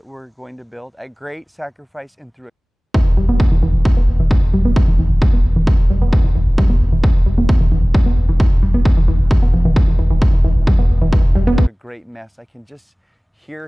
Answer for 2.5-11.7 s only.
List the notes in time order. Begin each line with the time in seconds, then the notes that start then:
2.94 E3, kick
3.06 E1
3.17 E1 G3
3.29 E1 B3
3.40 kick
3.51 E1 E3
3.62 E1 E3
3.74 E1
3.85 G3, kick
3.97 E1 B3
4.08 E1
4.19 E1 E3
4.31 E3, kick
4.53 E1 G3
4.65 E1 B3
4.76 kick
4.88 E1 E3
4.99 E1 E3
5.10 E1
5.22 G3, kick
5.33 E1 B3
5.44 E1
5.56 E1 E3
5.67 E3, kick
5.79 E1
5.90 E1 G3
6.02 E1 B3
6.13 kick
6.24 E3
6.35 E1 E3
6.47 E1
6.58 G3, kick
6.70 E1 B3
6.81 E1
6.92 E1 E3
7.04 E3, kick
7.15 E1
7.26 E1 G3
7.38 E1 B3
7.49 kick
7.61 E1 E3
7.72 E1 E3
7.84 E1
7.94 G3, kick
8.06 B3
8.17 E1
8.29 E1 E3
8.40 E3, kick
8.52 E1
8.63 E1 G3
8.74 E1 B3
8.85 kick
8.97 E1 E3
9.08 E1 E3
9.20 E1
9.31 G3, kick
9.42 E1 B3
9.54 E1 F3
9.65 E1 E3
9.76 E3, kick
9.88 E3
9.99 E1 E3
10.11 E1 E3
10.22 kick
10.33 E1 E3
10.44 E1 E3
10.56 E1
10.67 G3, kick
10.79 E1 B3
10.90 E1
11.02 E1 E3
11.13 E3, kick
11.24 E1
11.35 E1 G3
11.47 E1 B3
11.58 kick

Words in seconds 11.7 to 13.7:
a great mess. I can just hear